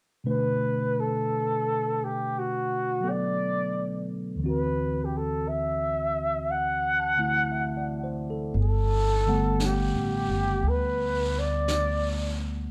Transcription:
0.24 tine electric piano B2 D3 A3 D4 B4
0.30 flugelhorn B4
1.00 flugelhorn A4
2.04 flugelhorn G4
2.39 flugelhorn F#4
3.01 tine electric piano F#3 B3 A4
3.10 flugelhorn D5
4.36 tine electric piano D2 D3
4.40 tine electric piano E3 C4
4.46 tine electric piano F#4, flugelhorn B4
5.05 flugelhorn G4
5.17 flugelhorn A4
5.48 flugelhorn E5
6.51 flugelhorn F#5
7.00 tine electric piano A5
7.17 tine electric piano D3 A3 E4
7.26 tine electric piano F#5
7.52 tine electric piano E5
7.77 tine electric piano D5
8.04 tine electric piano C5
8.30 tine electric piano A4
8.54 upright bass G1, brush sweep
8.61 flugelhorn A4
9.27 tine electric piano D3 G3 A3 B3 F#5
9.60 brush sweep, snare, hi-hat pedal
9.65 flugelhorn G4
9.93 upright bass A1
10.28 upright bass F#1
10.63 upright bass D2, brush sweep
10.69 flugelhorn B4
11.39 flugelhorn D5
11.68 brush sweep, snare, hi-hat pedal

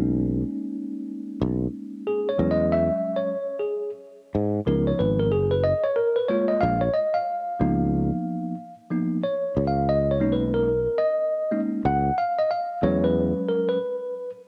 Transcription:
Already playing: fretless electric bass B1, tine electric piano G#3 A#3 C#4 D#4
1.42 fretless electric bass B1
2.07 tine electric piano G#4
2.29 tine electric piano C#5
2.38 fretless electric bass E2, tine electric piano F#3 G#3 C#4
2.51 tine electric piano D#5
2.72 tine electric piano E5
3.16 tine electric piano C#5
3.59 tine electric piano G#4
4.35 fretless electric bass G#2
4.66 fretless electric bass C#2, tine electric piano F3 B3 D#4 A#4
4.87 tine electric piano C#5
4.99 fretless electric bass G#1, tine electric piano B4
5.19 tine electric piano A#4
5.32 fretless electric bass F#1, tine electric piano G#4
5.51 tine electric piano B4
5.64 tine electric piano D#5
5.84 tine electric piano C#5
5.96 tine electric piano A#4
6.16 tine electric piano B4
6.29 tine electric piano G#3 A#3 F4 C#5
6.48 tine electric piano D#5
6.61 fretless electric bass A#1, tine electric piano F5
6.81 tine electric piano C#5
6.94 tine electric piano D#5
7.14 tine electric piano F5
7.60 fretless electric bass C#2, tine electric piano F3 A#3 B3 D#4
8.91 tine electric piano F3 A#3 B3 D#4
9.24 tine electric piano C#5
9.57 fretless electric bass C#2
9.67 tine electric piano F5
9.89 tine electric piano D#5
10.11 tine electric piano C#5
10.20 fretless electric bass B1, tine electric piano G#3 A#3 C#4 D#4
10.32 tine electric piano B4
10.54 tine electric piano A#4
10.98 tine electric piano D#5
11.51 tine electric piano G#3 A#3 C#4 D#4
11.85 fretless electric bass C#2, tine electric piano F#5
12.18 tine electric piano F5
12.39 tine electric piano D#5
12.51 tine electric piano F5
12.82 fretless electric bass E2, tine electric piano F#3 G#3 C#4 C#5
13.04 tine electric piano B4
13.48 tine electric piano A#4
13.69 tine electric piano B4

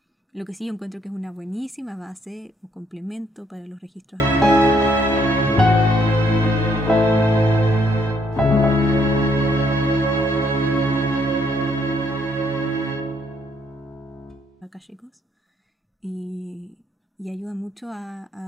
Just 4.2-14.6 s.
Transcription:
Already playing: grand piano C#2 C#5, cello section C#3, viola section E4 E5
4.41 grand piano G#3 E4 C#5 G#5, viola section E4 E5
4.79 viola section E5
5.17 viola section C#5
5.57 grand piano A1 F#5, cello section A2, viola section F#4 C5
6.00 viola section E4
6.42 viola section D#4
6.86 grand piano A3 E4 C5 E5, viola section E4 C5
8.36 grand piano C#2 E5, cello section C#3, viola section E4 C#5
8.43 grand piano C#3
8.50 grand piano G#3
8.57 grand piano E4
8.64 grand piano E5

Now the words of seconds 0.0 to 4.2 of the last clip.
Lo que sí yo encuentro que es una buenísima base o complemento para los registros